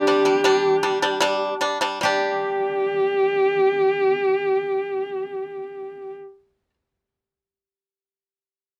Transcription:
0.00 2.03 C4 medium
0.00 2.35 D4 medium
0.00 0.97 E4 medium
0.00 1.62 G4 medium
0.00 2.03 G4 medium
0.07 0.22 G3 medium
0.07 0.23 D4 medium
0.25 0.41 G3 medium
0.25 0.41 D4 medium
0.44 0.75 G3 medium
0.44 0.75 D4 loud
0.83 0.98 G3 medium
0.83 0.98 D4 medium
1.02 1.18 G3 medium
1.02 1.18 D4 medium
1.21 1.53 G3 loud
1.21 1.53 D4 loud
1.61 1.77 G3 medium
1.61 1.78 D4 medium
1.81 1.98 G3 medium
1.81 1.98 D4 medium
2.01 6.70 G3 medium
2.01 6.14 G4 medium
2.01 6.72 G4 medium
2.05 6.74 D4 medium

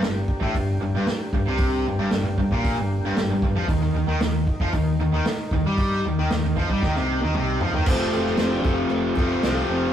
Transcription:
0.00 0.26 G1 medium
0.00 0.24 G2 medium
0.00 3.65 D4 medium
0.00 3.65 G4 medium
0.00 3.65 A#4 medium
0.00 3.65 G5 medium
0.00 snare loud
0.00 open hi-hat medium
0.28 kick medium
0.40 0.53 A1 loud
0.40 0.53 A2 medium
0.40 kick medium
0.54 0.79 G1 medium
0.54 0.76 G2 medium
0.54 kick medium
0.54 open hi-hat medium
0.80 0.92 G1 medium
0.80 0.94 G2 medium
0.93 1.06 G1 medium
0.93 1.06 G2 loud
1.07 muted fingered electric bass stroke soft
1.07 muted distorted electric guitar stroke medium
1.07 snare loud
1.07 open hi-hat medium
1.33 1.45 G1 medium
1.33 1.47 G2 medium
1.33 kick medium
1.46 1.83 C2 medium
1.46 1.84 C3 medium
1.58 kick loud
1.58 open hi-hat medium
1.86 1.98 G1 medium
1.86 1.98 G2 medium
1.99 2.11 G1 medium
1.99 2.10 G2 loud
2.11 2.23 G1 medium
2.11 2.22 G2 medium
2.11 snare loud
2.11 open hi-hat medium
2.23 2.36 G1 medium
2.23 2.37 G2 medium
2.38 2.50 G1 medium
2.38 2.51 G2 medium
2.38 kick medium
2.51 2.75 A#1 medium
2.51 2.77 A#2 medium
2.51 kick medium
2.64 kick medium
2.64 open hi-hat medium
2.77 3.01 G1 medium
2.77 2.98 G2 medium
3.02 3.15 G1 medium
3.02 3.17 G2 loud
3.16 3.27 G1 medium
3.16 3.29 G2 medium
3.16 snare loud
3.16 open hi-hat medium
3.28 3.41 G1 medium
3.28 3.42 G2 medium
3.42 3.53 G1 medium
3.42 3.56 G2 medium
3.42 kick medium
3.54 3.67 F2 medium
3.54 3.68 F3 medium
3.68 3.78 D#2 medium
3.68 3.81 D#3 medium
3.68 7.83 D#4 medium
3.68 7.83 A#4 medium
3.68 7.83 D#5 medium
3.68 kick loud
3.68 open hi-hat medium
3.78 3.92 D#2 medium
3.78 3.93 D#3 medium
3.92 4.06 D#2 medium
3.92 4.06 D#3 medium
4.06 4.17 D#2 medium
4.06 4.20 D#3 loud
4.18 4.44 D#2 medium
4.18 4.42 D#3 medium
4.18 snare loud
4.18 open hi-hat medium
4.47 kick medium
4.60 4.72 F2 medium
4.60 4.73 F3 medium
4.60 kick medium
4.73 4.97 D#2 medium
4.73 4.94 D#3 medium
4.73 kick medium
4.73 open hi-hat medium
4.97 5.11 D#2 medium
4.97 5.11 D#3 medium
5.11 5.24 D#2 medium
5.11 5.25 D#3 loud
5.24 muted fingered electric bass stroke soft
5.24 muted distorted electric guitar stroke medium
5.24 snare loud
5.24 open hi-hat medium
5.51 5.63 D#2 medium
5.51 5.65 D#3 medium
5.51 kick medium
5.63 6.01 G2 medium
5.63 6.04 G3 loud
5.78 kick loud
5.78 open hi-hat soft
5.91 snare soft
6.04 6.17 D#2 medium
6.04 6.18 D#3 medium
6.17 6.29 D#2 medium
6.17 6.30 D#3 medium
6.30 6.43 D#2 medium
6.30 6.43 D#3 medium
6.30 snare loud
6.30 open hi-hat medium
6.44 6.56 D#2 medium
6.44 6.56 D#3 medium
6.56 6.69 F2 medium
6.56 6.69 F3 medium
6.56 kick medium
6.69 6.82 G2 loud
6.69 6.82 G3 medium
6.69 kick medium
6.82 6.95 D#2 medium
6.82 6.94 D#3 loud
6.82 kick medium
6.82 snare medium
6.95 7.21 C2 medium
6.95 7.21 C3 loud
6.95 snare medium
7.20 7.34 D#2 medium
7.20 7.34 D#3 loud
7.20 high tom medium
7.34 7.59 C2 medium
7.34 7.60 C3 medium
7.34 mid tom medium
7.61 7.73 F2 medium
7.61 7.73 F3 loud
7.61 floor tom medium
7.73 7.86 D#2 medium
7.73 7.87 D#3 medium
7.73 floor tom medium
7.86 8.04 F1 loud
7.86 9.16 F2 medium
7.86 9.16 C3 medium
7.86 8.61 F3 medium
7.86 9.16 F3 medium
7.86 8.14 F3 medium
7.86 8.61 A3 soft
7.86 9.16 A3 loud
7.86 8.40 C4 medium
7.86 9.16 C4 medium
7.86 8.14 C4 medium
7.86 9.16 F4 loud
7.86 kick loud
7.86 crash loud
7.86 crash medium
7.90 8.15 F4 medium
7.90 8.12 A4 loud
8.00 snare soft
8.13 8.30 F1 medium
8.13 8.40 C4 medium
8.13 8.41 F4 medium
8.13 8.39 A4 medium
8.26 snare soft
8.37 8.56 F1 medium
8.37 8.65 F3 medium
8.37 8.66 C4 medium
8.37 snare loud
8.37 crash medium
8.41 8.53 C4 medium
8.41 8.65 F4 medium
8.41 8.63 A4 medium
8.55 8.66 D4 medium
8.62 8.81 F1 medium
8.62 8.65 E4 medium
8.62 9.14 A4 medium
8.62 kick medium
8.66 9.18 C4 soft
8.66 9.67 F4 medium
8.66 9.17 F4 soft
8.90 9.08 F1 medium
8.90 9.14 F3 medium
8.90 9.14 A3 soft
8.90 9.14 C4 medium
8.90 crash medium
9.15 9.34 F1 medium
9.15 9.41 F2 medium
9.15 9.42 C3 medium
9.15 9.42 F3 medium
9.15 9.42 A3 medium
9.15 9.42 C4 medium
9.15 9.44 C4 soft
9.15 9.42 F4 loud
9.15 9.44 F4 medium
9.15 9.43 A4 medium
9.15 kick medium
9.43 9.60 C2 medium
9.43 9.92 F2 medium
9.43 9.92 C3 medium
9.43 9.92 F3 medium
9.43 9.92 A3 medium
9.43 9.92 C4 medium
9.43 9.92 F4 medium
9.43 snare loud
9.43 crash medium
9.47 9.92 A4 medium
9.69 9.86 F1 medium
9.69 9.92 C4 medium

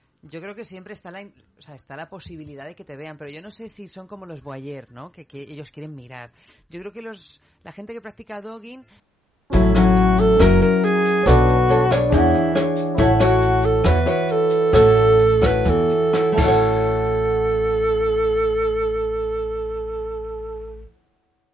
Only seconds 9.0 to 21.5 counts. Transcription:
9.50 10.36 A1 medium
9.50 10.37 A2 soft
9.50 9.71 F#3 soft
9.50 10.35 C#4 soft
9.50 9.72 C#4 medium
9.50 10.37 F#4 soft
9.50 10.38 A4 soft
9.50 kick soft
9.50 closed hi-hat medium
9.50 shaker medium
9.54 9.72 E4 medium
9.54 9.78 E4 medium
9.54 10.39 E5 soft
9.75 10.36 F#3 medium
9.75 10.37 C#4 medium
9.75 10.37 E4 medium
9.75 10.21 F#4 medium
9.75 cross-stick soft
9.75 closed hi-hat soft
9.75 shaker soft
9.97 closed hi-hat soft
10.17 10.43 A4 medium
10.17 closed hi-hat soft
10.17 shaker medium
10.36 10.60 F#1 medium
10.36 11.24 F#3 medium
10.36 11.22 C#4 soft
10.36 11.22 C#4 medium
10.36 11.23 E4 soft
10.36 11.23 F#4 soft
10.36 kick medium
10.36 cross-stick medium
10.36 closed hi-hat medium
10.40 11.24 A#4 soft
10.40 11.23 A#4 medium
10.40 10.62 A#4 loud
10.40 11.25 E5 medium
10.40 shaker medium
10.61 10.86 A#4 medium
10.61 closed hi-hat soft
10.61 shaker soft
10.83 11.28 G#4 medium
10.83 closed hi-hat soft
10.83 shaker soft
11.05 closed hi-hat soft
11.05 shaker soft
11.23 12.08 B1 medium
11.23 12.10 B3 medium
11.23 11.54 D4 soft
11.23 11.94 F#4 medium
11.23 12.10 A4 soft
11.23 11.54 A4 medium
11.23 12.11 B4 soft
11.23 12.09 C#5 soft
11.23 kick medium
11.23 cross-stick soft
11.23 closed hi-hat medium
11.23 shaker medium
11.27 11.54 C#5 medium
11.27 12.12 D5 medium
11.47 closed hi-hat soft
11.47 shaker soft
11.69 11.82 D4 soft
11.69 11.82 A4 medium
11.69 11.82 C#5 medium
11.69 closed hi-hat soft
11.69 shaker soft
11.90 12.52 D4 soft
11.90 12.13 D4 medium
11.90 12.52 G#4 medium
11.90 12.52 C#5 medium
11.90 cross-stick medium
11.90 closed hi-hat soft
11.90 shaker medium
12.10 12.32 E2 medium
12.10 12.96 E3 medium
12.10 12.95 D4 medium
12.10 12.74 E4 medium
12.10 12.96 G#4 soft
12.10 12.97 C#5 soft
12.10 kick medium
12.10 closed hi-hat medium
12.10 shaker medium
12.15 12.98 F#5 medium
12.33 closed hi-hat soft
12.33 shaker soft
12.55 12.96 D4 medium
12.55 12.96 G#4 soft
12.55 12.97 C#5 medium
12.55 cross-stick soft
12.55 closed hi-hat soft
12.76 closed hi-hat soft
12.76 shaker medium
12.95 13.81 A1 medium
12.95 13.83 A3 medium
12.95 16.31 E4 soft
12.95 13.11 E4 medium
12.95 16.35 A4 soft
12.95 kick medium
12.95 closed hi-hat soft
12.95 shaker medium
12.99 13.23 E4 medium
12.99 13.11 F#4 medium
12.99 16.36 C#5 soft
12.99 13.12 C#5 medium
12.99 16.37 F#5 soft
13.20 13.81 E4 medium
13.20 13.82 F#4 medium
13.20 13.67 F#4 loud
13.20 13.82 C#5 medium
13.20 cross-stick soft
13.20 closed hi-hat soft
13.20 shaker soft
13.41 closed hi-hat soft
13.41 shaker soft
13.62 13.88 A4 medium
13.62 closed hi-hat soft
13.62 shaker medium
13.84 14.05 E2 medium
13.84 14.71 E3 medium
13.84 13.98 E4 medium
13.84 13.98 F#4 medium
13.84 14.08 B4 medium
13.84 13.98 C#5 medium
13.84 kick medium
13.84 cross-stick medium
13.84 closed hi-hat medium
13.84 shaker medium
14.06 14.70 E4 medium
14.06 14.70 F#4 medium
14.06 14.70 C#5 medium
14.06 closed hi-hat soft
14.06 shaker soft
14.10 14.33 B4 medium
14.28 14.74 A4 medium
14.28 closed hi-hat soft
14.28 shaker soft
14.50 closed hi-hat soft
14.50 shaker medium
14.72 15.62 A1 medium
14.72 15.63 A3 medium
14.72 15.19 E4 medium
14.72 15.19 F#4 medium
14.72 15.47 A4 loud
14.72 15.19 C#5 medium
14.72 kick soft
14.72 cross-stick medium
14.72 closed hi-hat medium
14.72 shaker medium
14.96 closed hi-hat soft
14.96 shaker soft
15.19 closed hi-hat soft
15.41 16.10 E4 soft
15.41 16.10 F#4 medium
15.41 16.10 C#5 medium
15.41 kick medium
15.41 cross-stick medium
15.41 closed hi-hat soft
15.41 shaker medium
15.46 15.71 B4 medium
15.64 15.88 E2 medium
15.64 16.39 E3 medium
15.64 kick medium
15.64 closed hi-hat medium
15.64 shaker medium
15.70 16.40 A4 medium
15.89 closed hi-hat soft
15.89 shaker soft
16.13 16.37 E4 soft
16.13 16.39 F#4 medium
16.13 16.39 C#5 medium
16.13 cross-stick medium
16.13 closed hi-hat soft
16.32 20.82 A3 medium
16.32 20.78 E4 soft
16.32 20.82 A4 soft
16.37 20.84 A1 medium
16.37 20.88 E4 medium
16.37 20.86 A4 medium
16.37 20.86 C#5 soft
16.37 kick medium
16.37 crash medium
16.37 shaker medium
16.43 20.93 F#4 medium
16.43 20.90 F#5 medium
16.48 20.98 C#5 medium

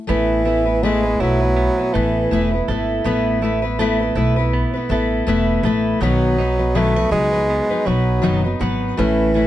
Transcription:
0.07 1.16 A1 medium
0.07 0.85 E3 medium
0.07 0.44 A3 medium
0.07 0.45 B3 medium
0.07 0.46 E4 medium
0.07 0.46 B4 medium
0.45 0.66 A3 medium
0.45 0.66 B3 medium
0.45 0.65 E4 medium
0.45 0.64 B4 medium
0.66 0.82 B3 soft
0.66 0.83 E4 soft
0.66 0.83 B4 soft
0.83 1.22 G#3 loud
0.83 1.03 A3 medium
0.83 1.03 B3 medium
0.83 1.04 E4 medium
0.83 1.02 B4 medium
1.03 1.21 B3 soft
1.03 1.21 E4 soft
1.03 1.20 B4 soft
1.20 1.67 B1 medium
1.20 1.96 F#3 loud
1.20 1.41 A3 medium
1.20 1.41 B3 medium
1.20 1.41 E4 medium
1.20 1.39 B4 medium
1.40 1.79 B3 soft
1.40 1.78 E4 soft
1.40 1.77 B4 soft
1.57 3.05 B3 medium
1.78 1.93 B3 soft
1.78 1.94 E4 soft
1.78 1.94 B4 soft
1.94 2.25 A1 medium
1.94 2.68 E3 medium
1.94 2.30 A3 medium
1.94 2.31 B3 medium
1.94 2.32 E4 medium
1.94 2.67 A4 medium
1.94 2.32 B4 medium
2.31 2.62 E1 medium
2.31 2.52 A3 medium
2.31 2.52 B3 medium
2.31 2.52 E4 medium
2.31 2.50 B4 medium
2.51 2.68 B3 soft
2.51 2.69 E4 soft
2.51 2.68 B4 soft
2.68 2.99 G#1 medium
2.68 3.03 A3 medium
2.68 3.05 B3 medium
2.68 3.05 E4 medium
2.68 3.78 A4 medium
2.68 3.06 B4 medium
3.04 4.12 A1 medium
3.04 3.41 A3 medium
3.04 3.42 B3 medium
3.04 3.42 E4 medium
3.04 3.43 B4 medium
3.42 3.62 A3 medium
3.42 3.63 B3 medium
3.42 3.62 E4 medium
3.42 3.61 B4 medium
3.62 3.79 B3 soft
3.62 3.79 E4 soft
3.62 3.79 B4 medium
3.79 4.00 A3 medium
3.79 4.00 B3 medium
3.79 4.00 E4 medium
3.79 4.90 A4 medium
3.79 3.98 B4 medium
3.99 4.14 B3 soft
3.99 4.16 E4 soft
3.99 4.16 B4 soft
4.15 4.63 B1 medium
4.15 4.36 A3 medium
4.15 4.36 B3 medium
4.15 4.37 E4 medium
4.15 4.35 B4 medium
4.36 4.75 B3 soft
4.36 4.74 E4 soft
4.36 4.72 B4 medium
4.53 7.50 B3 medium
4.73 4.90 B3 soft
4.73 4.90 E4 soft
4.73 4.90 B4 medium
4.89 5.20 A1 medium
4.89 5.25 A3 medium
4.89 5.27 B3 medium
4.89 5.27 E4 medium
4.89 5.64 A4 medium
4.89 5.28 B4 medium
5.27 5.58 E1 medium
5.27 5.63 A3 medium
5.27 5.64 B3 medium
5.27 5.65 E4 medium
5.27 5.65 B4 medium
5.63 5.94 A1 medium
5.63 6.01 A3 medium
5.63 6.02 B3 medium
5.63 6.02 E4 medium
5.63 6.10 A4 medium
5.63 6.03 B4 medium
6.01 7.08 B1 medium
6.01 6.39 B2 medium
6.01 6.39 D#3 medium
6.01 6.78 F#3 medium
6.01 6.37 F#3 medium
6.01 6.38 B3 medium
6.01 6.39 D#4 medium
6.01 6.40 B4 medium
6.38 6.59 F#3 soft
6.38 6.59 B3 medium
6.38 6.58 D#4 medium
6.38 6.57 B4 medium
6.58 6.74 F#3 soft
6.58 6.75 B3 soft
6.58 6.75 D#4 soft
6.58 6.75 B4 soft
6.75 6.96 B2 medium
6.75 6.96 D#3 medium
6.75 6.96 F#3 medium
6.75 7.11 A3 loud
6.75 6.96 B3 medium
6.75 6.96 D#4 medium
6.75 6.96 E4 medium
6.75 6.95 B4 medium
6.96 7.10 F#3 soft
6.96 7.11 B3 soft
6.96 7.12 D#4 soft
6.96 7.86 F#4 medium
6.96 7.13 B4 soft
7.11 7.59 C#2 medium
7.11 7.32 F#3 medium
7.11 7.88 G#3 loud
7.11 7.32 B3 medium
7.11 7.32 D#4 medium
7.11 7.31 B4 medium
7.32 7.71 F#3 soft
7.32 7.70 B3 soft
7.32 7.70 D#4 soft
7.32 7.69 B4 soft
7.50 9.38 B3 medium
7.70 7.84 F#3 soft
7.70 7.85 B3 soft
7.70 7.87 D#4 medium
7.70 7.87 B4 soft
7.85 8.17 B1 medium
7.85 8.22 F#3 medium
7.85 8.61 F#3 medium
7.85 8.22 B3 medium
7.85 8.23 D#4 medium
7.85 8.60 F#4 medium
7.85 8.23 B4 medium
8.22 8.54 F#1 medium
8.22 8.43 B2 medium
8.22 8.43 D#3 medium
8.22 8.44 F#3 medium
8.22 8.44 B3 medium
8.22 8.44 D#4 medium
8.22 8.43 B4 medium
8.44 8.58 F#3 soft
8.44 8.60 B3 soft
8.44 8.61 D#4 soft
8.44 8.61 B4 soft
8.59 8.91 G#1 medium
8.59 8.97 F#3 medium
8.59 8.98 B3 medium
8.59 8.98 D#4 medium
8.59 9.06 F#4 medium
8.59 8.98 B4 medium
8.97 9.47 A1 medium
8.97 9.47 E3 medium
8.97 9.33 A3 medium
8.97 9.34 C#4 medium
8.97 9.35 E4 medium
8.97 9.35 B4 medium
9.34 9.47 A3 medium
9.34 9.47 C#4 medium
9.34 9.47 E4 medium
9.34 9.47 B4 medium

